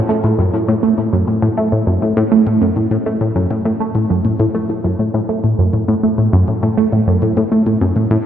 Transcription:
0.09 0.20 A3 medium
0.24 0.34 A2 medium
0.39 0.49 F#2 medium
0.53 0.64 A2 medium
0.68 0.75 A2 loud
0.83 0.94 A3 medium
0.98 1.09 A2 medium
1.13 1.23 F#2 loud
1.28 1.38 A2 medium
1.43 1.49 A2 loud
1.57 1.68 A3 medium
1.72 1.83 A2 medium
1.87 1.98 F#2 loud
2.02 2.13 A2 medium
2.17 2.23 A2 loud
2.32 2.42 A3 medium
2.47 2.57 A2 medium
2.62 2.72 F#2 loud
2.76 2.87 A2 medium
2.91 2.97 A2 medium
3.06 3.17 A3 medium
3.21 3.31 A2 medium
3.36 3.46 F#2 loud
3.51 3.61 A2 medium
3.65 3.72 A2 loud
3.80 3.91 A3 medium
3.95 4.06 A2 medium
4.10 4.21 F#2 medium
4.25 4.35 A2 medium
4.40 4.46 A2 loud
4.55 4.65 A3 medium
4.69 4.80 A2 medium
4.84 4.95 F#2 loud
4.99 5.10 A2 medium
5.14 5.20 A2 loud
5.29 5.39 A3 medium
5.44 5.54 A2 medium
5.59 5.69 F#2 loud
5.73 5.84 A2 medium
5.88 5.95 A2 loud
6.03 6.14 A3 medium
6.18 6.28 A2 medium
6.33 6.43 F#2 loud
6.48 6.58 A2 medium
6.63 6.69 A2 loud
6.77 6.88 A3 medium
6.92 7.03 A2 medium
7.07 7.18 F#2 loud
7.22 7.32 A2 medium
7.37 7.43 A2 medium
7.52 7.62 A3 medium
7.67 7.77 A2 medium
7.81 7.92 F#2 loud
7.96 8.07 A2 medium
8.11 8.17 A2 loud

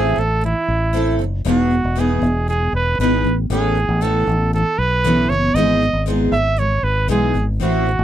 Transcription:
0.00 0.14 A1 medium
0.00 0.15 A2 medium
0.00 0.17 E3 medium
0.00 0.18 C4 medium
0.00 0.18 E4 medium
0.00 0.20 G#4 medium
0.00 0.18 A4 medium
0.16 0.53 A1 medium
0.16 0.37 A2 soft
0.16 0.39 E3 soft
0.16 0.44 A4 medium
0.41 0.63 A2 medium
0.41 0.64 E3 medium
0.41 1.17 E4 medium
0.68 1.20 A1 medium
0.93 1.18 A2 medium
0.93 1.20 E3 medium
0.93 1.20 C4 medium
0.93 1.20 E4 medium
0.93 1.20 A4 medium
1.19 1.43 F#1 medium
1.19 1.40 A2 soft
1.19 1.41 E3 medium
1.45 1.81 E1 medium
1.45 1.68 E2 medium
1.45 1.70 B2 medium
1.45 1.71 E3 medium
1.45 1.71 B3 medium
1.45 1.72 D#4 medium
1.45 1.72 G#4 medium
1.49 2.01 F#4 medium
1.70 1.91 E2 soft
1.70 1.92 B2 soft
1.70 1.92 E3 soft
1.84 2.20 E1 medium
1.96 2.20 E2 medium
1.96 2.22 B2 medium
1.96 2.22 E3 medium
1.96 2.23 B3 medium
1.96 2.23 D#4 medium
1.96 2.23 G#4 medium
1.96 2.48 G#4 medium
2.22 2.69 E1 medium
2.22 2.43 E2 soft
2.22 2.43 B2 soft
2.22 2.44 E3 soft
2.48 2.68 E2 medium
2.48 2.69 B2 soft
2.48 2.69 E3 medium
2.48 2.72 G#4 medium
2.73 2.97 E1 medium
2.73 2.98 B4 medium
2.98 3.22 G#1 medium
2.98 3.25 E2 medium
2.98 3.24 B2 medium
2.98 3.25 E3 medium
2.98 3.26 B3 medium
2.98 3.26 D#4 medium
2.98 3.26 G#4 medium
2.98 3.35 B4 medium
3.24 3.48 A1 medium
3.24 3.45 A2 soft
3.24 3.46 E3 soft
3.50 3.86 A1 medium
3.50 3.74 A2 medium
3.50 3.76 E3 medium
3.50 3.77 B3 medium
3.50 3.77 C#4 medium
3.50 4.04 G#4 medium
3.50 3.77 A4 medium
3.75 3.96 A2 soft
3.75 3.97 E3 soft
3.89 4.24 A1 medium
4.01 4.26 A2 medium
4.01 4.27 E3 medium
4.01 4.28 B3 medium
4.01 4.28 C#4 medium
4.01 4.53 A4 medium
4.01 4.28 A4 medium
4.27 4.63 A1 medium
4.27 4.48 A2 soft
4.27 4.49 E3 soft
4.53 4.74 A2 medium
4.53 4.75 E3 medium
4.53 4.80 A4 medium
4.78 5.26 B1 medium
4.78 5.31 B4 loud
5.04 5.29 A2 medium
5.04 5.30 E3 medium
5.04 5.30 B3 medium
5.04 5.30 C#4 medium
5.04 5.30 A4 medium
5.29 5.53 F#1 medium
5.29 5.50 A2 soft
5.29 5.51 E3 soft
5.29 5.56 C#5 medium
5.54 5.90 G#1 medium
5.54 5.80 G#2 medium
5.54 5.80 E3 medium
5.54 5.81 G#3 medium
5.54 5.81 B3 medium
5.54 5.81 D#4 medium
5.54 5.82 G#4 medium
5.54 6.05 D#5 loud
5.81 6.01 G#2 soft
5.81 6.02 E3 soft
5.81 6.02 G#3 soft
5.93 6.29 G#1 medium
6.06 6.31 G#2 medium
6.06 6.32 E3 medium
6.06 6.32 G#3 medium
6.06 6.33 B3 medium
6.06 6.33 D#4 medium
6.06 6.33 G#4 medium
6.32 6.79 G#1 medium
6.32 6.53 G#2 soft
6.32 6.53 E3 soft
6.32 6.60 E5 medium
6.56 6.78 G#2 medium
6.56 6.78 E3 medium
6.56 6.79 G#3 medium
6.56 6.85 C#5 medium
6.83 7.07 G#1 medium
6.83 7.09 B4 medium
7.08 7.32 B1 medium
7.08 7.33 G#2 medium
7.08 7.34 E3 medium
7.08 7.35 G#3 medium
7.08 7.35 B3 medium
7.08 7.35 D#4 medium
7.08 7.35 G#4 medium
7.08 7.46 G#4 medium
7.34 7.58 G#1 medium
7.34 7.55 G#2 soft
7.34 7.55 E3 soft
7.34 7.56 G#3 soft
7.60 7.96 A1 medium
7.60 7.85 A2 medium
7.60 7.86 E3 medium
7.60 7.86 A3 medium
7.60 7.86 C4 medium
7.60 7.87 E4 medium
7.60 8.04 F#4 medium
7.86 8.04 A2 soft
7.86 8.04 E3 soft
7.99 8.04 A1 loud

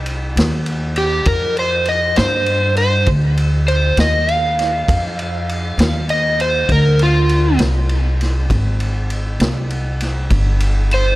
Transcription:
0.00 0.34 C2 medium
0.06 ride medium
0.36 1.24 D#2 medium
0.36 snare loud
0.36 ride medium
0.66 ride medium
0.96 1.26 G4 medium
0.96 ride medium
1.25 2.14 F2 medium
1.25 1.56 A#4 medium
1.25 kick loud
1.25 ride medium
1.57 1.87 C5 medium
1.57 ride soft
1.85 2.17 D#5 medium
1.85 ride medium
2.16 3.05 G2 medium
2.16 2.75 C5 medium
2.16 snare loud
2.16 ride medium
2.46 ride medium
2.76 3.07 C5 medium
2.76 ride medium
3.06 3.95 D2 medium
3.06 kick medium
3.06 ride medium
3.37 ride medium
3.68 3.97 C5 medium
3.68 ride medium
3.97 4.85 D#2 medium
3.97 4.31 D#5 medium
3.97 snare loud
3.97 ride medium
4.29 6.06 F5 medium
4.29 ride medium
4.59 snare soft
4.59 ride medium
4.88 5.76 F2 medium
4.88 kick loud
4.88 ride medium
5.19 ride medium
5.49 ride medium
5.78 6.66 D#2 medium
5.78 snare loud
5.78 ride medium
6.09 6.39 D#5 medium
6.09 ride medium
6.40 6.69 C5 medium
6.40 ride medium
6.69 7.56 D2 medium
6.69 7.00 A#4 medium
6.69 kick loud
6.69 ride medium
6.99 7.59 F4 medium
6.99 ride medium
7.29 ride medium
7.59 8.47 C2 medium
7.59 snare loud
7.59 ride medium
7.89 ride medium
8.21 snare soft
8.21 ride medium
8.50 9.37 G#1 medium
8.50 kick loud
8.50 ride medium
8.80 ride medium
9.10 ride medium
9.40 10.27 C2 medium
9.40 snare loud
9.40 ride medium
9.70 ride medium
10.00 snare soft
10.00 ride medium
10.30 11.16 G1 medium
10.30 kick medium
10.30 ride medium
10.60 ride medium
10.91 11.16 C5 medium
10.91 ride medium

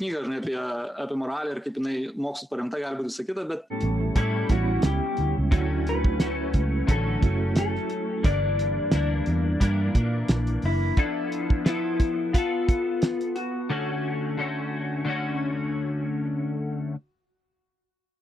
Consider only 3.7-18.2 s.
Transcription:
3.70 4.15 A2 medium
3.70 4.15 G3 medium
3.70 4.51 G3 medium
3.70 4.48 B3 medium
3.70 4.17 C#4 medium
3.70 4.49 C#4 medium
3.70 4.17 E4 medium
3.70 4.50 E4 medium
3.70 4.14 A4 medium
3.81 4.09 A1 loud
3.81 closed hi-hat medium
4.16 4.43 A2 loud
4.16 4.50 A2 medium
4.16 4.50 G3 medium
4.16 4.50 C#4 medium
4.16 4.48 E4 loud
4.16 4.51 A4 medium
4.16 kick medium
4.16 closed hi-hat loud
4.48 4.77 A1 loud
4.48 5.18 G3 medium
4.48 5.17 B3 medium
4.48 5.18 C#4 medium
4.48 5.52 C#4 soft
4.48 5.52 E4 soft
4.48 5.18 E4 medium
4.48 4.85 F#4 medium
4.48 kick loud
4.48 closed hi-hat medium
4.52 5.51 G3 soft
4.82 4.99 C#2 loud
4.82 5.34 G4 medium
4.82 snare loud
4.82 closed hi-hat loud
5.17 5.33 D2 medium
5.17 closed hi-hat medium
5.38 5.50 C#2 loud
5.51 6.50 D2 loud
5.51 6.25 D3 medium
5.51 6.19 F#3 medium
5.51 6.43 A3 medium
5.51 6.20 A3 medium
5.51 6.44 C#4 medium
5.51 6.21 C#4 loud
5.51 6.44 E4 medium
5.51 6.45 F#4 loud
5.51 kick loud
5.51 closed hi-hat medium
5.87 6.91 B4 medium
5.87 closed hi-hat medium
6.04 kick loud
6.20 6.87 F#3 medium
6.20 6.88 A3 medium
6.20 6.88 C#4 medium
6.20 snare loud
6.20 closed hi-hat medium
6.54 6.81 C#2 loud
6.54 kick medium
6.54 closed hi-hat medium
6.87 7.16 A1 loud
6.87 7.22 D3 medium
6.87 7.22 F#3 medium
6.87 7.23 A3 medium
6.87 7.21 C#4 medium
6.87 7.57 A4 loud
6.87 kick medium
6.87 closed hi-hat loud
7.21 7.77 F#1 medium
7.21 8.24 F#3 soft
7.21 7.90 A3 medium
7.21 8.25 A3 soft
7.21 8.24 C#4 medium
7.21 7.91 C#4 medium
7.21 7.91 E4 medium
7.21 7.91 F#4 medium
7.21 kick loud
7.21 closed hi-hat medium
7.56 8.25 A4 medium
7.56 snare loud
7.56 closed hi-hat medium
7.75 snare soft
7.90 closed hi-hat medium
8.23 8.79 G1 loud
8.23 8.91 G2 medium
8.23 8.93 E3 medium
8.23 8.93 A#3 medium
8.23 8.94 D4 medium
8.23 9.57 D5 loud
8.23 kick loud
8.23 closed hi-hat medium
8.59 closed hi-hat medium
8.91 9.20 D2 medium
8.91 9.59 G2 medium
8.91 9.61 E3 medium
8.91 9.61 A#3 medium
8.91 snare loud
8.91 closed hi-hat medium
8.96 9.62 D4 medium
9.26 9.54 E2 loud
9.26 closed hi-hat medium
9.60 9.95 G2 loud
9.60 9.88 G2 loud
9.60 9.95 E3 loud
9.60 9.95 A#3 loud
9.60 9.93 D4 loud
9.60 kick medium
9.60 closed hi-hat loud
9.94 10.22 A#2 medium
9.94 10.97 E3 soft
9.94 10.97 A#3 soft
9.94 10.97 D4 medium
9.94 kick loud
9.94 closed hi-hat medium
10.28 10.56 A#1 loud
10.28 snare loud
10.28 closed hi-hat loud
10.47 closed hi-hat medium
10.62 10.91 F#1 loud
10.62 10.99 E4 medium
10.62 open hi-hat medium
10.97 11.64 F3 medium
10.97 11.65 B3 medium
10.97 11.62 D4 medium
10.97 11.66 E4 medium
10.97 11.68 A4 medium
10.97 kick loud
10.97 closed hi-hat medium
11.32 closed hi-hat medium
11.50 kick loud
11.65 12.33 F3 medium
11.65 12.33 B3 medium
11.65 12.33 E4 medium
11.65 12.35 E4 medium
11.65 12.37 A4 medium
11.65 snare loud
11.65 closed hi-hat medium
12.00 kick medium
12.00 closed hi-hat medium
12.33 13.70 B3 medium
12.33 13.32 F4 loud
12.33 kick loud
12.33 closed hi-hat loud
12.38 13.71 A4 loud
12.69 kick loud
12.69 closed hi-hat medium
13.02 snare loud
13.02 closed hi-hat medium
13.21 closed hi-hat medium
13.36 15.70 F#4 medium
13.36 closed hi-hat medium
13.70 14.37 D3 medium
13.70 14.38 A3 medium
13.70 14.39 C#4 medium
13.70 14.40 F#4 medium
14.37 15.04 D3 medium
14.37 15.06 A3 medium
14.37 15.08 C#4 medium
14.37 15.09 F#4 medium
15.05 16.95 D3 loud
15.05 16.95 A3 medium
15.05 16.95 C#4 loud
15.10 16.95 F#4 loud

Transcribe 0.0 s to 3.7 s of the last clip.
knygą, žinai, apie, apie moralę ir kaip jinai mokslo paremta gali būti visą kitą, bet